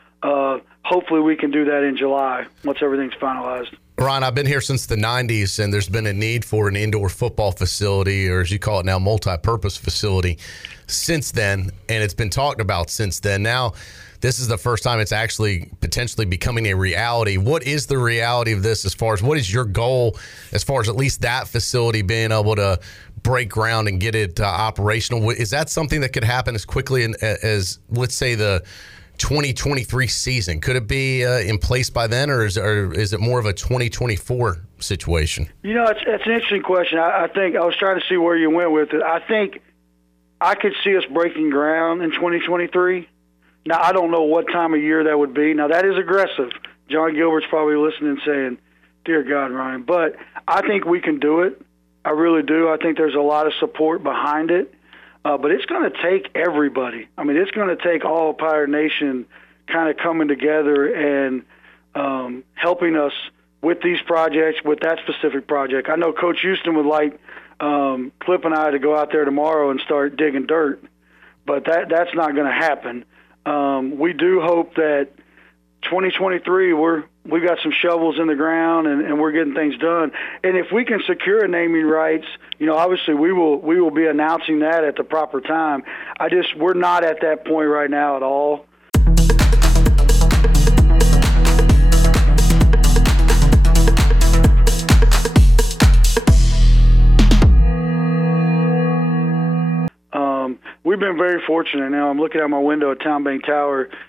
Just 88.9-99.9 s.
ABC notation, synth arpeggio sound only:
X:1
M:4/4
L:1/16
Q:1/4=131
K:C
V:1 name="Synth arpeggio sound" clef=bass
z E, E, z D, z E, E, z D, z E, E, z D, z | E, E, z D, z E, E, z D, z E, E, z D, z E, | E, z D, z E, E, z D, z E, E, z D, z E, E, | z16 |
E,2 z12 z2 | z16 |]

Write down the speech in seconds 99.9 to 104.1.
Um, we've been very fortunate. Now I'm looking out my window at Town Bank Tower,